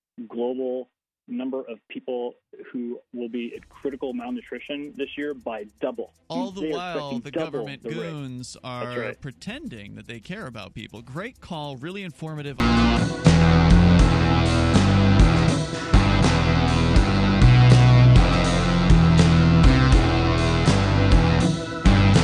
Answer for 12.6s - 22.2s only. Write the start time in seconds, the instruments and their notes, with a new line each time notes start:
Already playing: picked electric bass A#1, distorted electric guitar A#2, tonewheel organ E3 F#4 B4
12.76 snare
12.96 muted distorted electric guitar stroke, muted picked electric bass stroke, closed hi-hat
13.25 picked electric bass E1, distorted electric guitar E2, snare, closed hi-hat
13.70 picked electric bass F1, distorted electric guitar F2, kick, closed hi-hat
13.98 picked electric bass E1, distorted electric guitar E2, tonewheel organ E4, kick, closed hi-hat
14.46 closed hi-hat
14.73 picked electric bass G1, distorted electric guitar G2, snare, closed hi-hat
15.20 picked electric bass E1, distorted electric guitar E2, kick, closed hi-hat
15.36 snare
15.47 muted picked electric bass stroke, muted distorted electric guitar stroke, closed hi-hat
15.73 snare
15.94 picked electric bass G1, distorted electric guitar G2, kick, closed hi-hat
16.22 picked electric bass E1, distorted electric guitar E2, snare, closed hi-hat
16.68 closed hi-hat
16.96 picked electric bass G1, distorted electric guitar G2, kick, closed hi-hat
17.42 picked electric bass B1, distorted electric guitar B2, kick, closed hi-hat
17.70 snare, closed hi-hat
18.16 picked electric bass F1, distorted electric guitar F2, kick, closed hi-hat
18.31 snare
18.44 closed hi-hat
18.90 picked electric bass E1, distorted electric guitar E2, kick, closed hi-hat
19.18 snare, closed hi-hat
19.63 picked electric bass C2, distorted electric guitar C3, kick, closed hi-hat
19.92 picked electric bass E1, distorted electric guitar E2, kick, closed hi-hat
20.38 closed hi-hat
20.66 picked electric bass G1, distorted electric guitar G2, snare, closed hi-hat
21.11 picked electric bass E1, distorted electric guitar E2, kick, closed hi-hat
21.40 muted distorted electric guitar stroke, muted picked electric bass stroke, closed hi-hat
21.85 picked electric bass G1, distorted electric guitar G2, kick, closed hi-hat
22.14 picked electric bass E1, distorted electric guitar E2, snare, closed hi-hat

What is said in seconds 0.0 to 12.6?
global number of people who will be at critical malnutrition this year by double. All the They while, the government the goons are right. pretending that they care about people. Great call, really informative.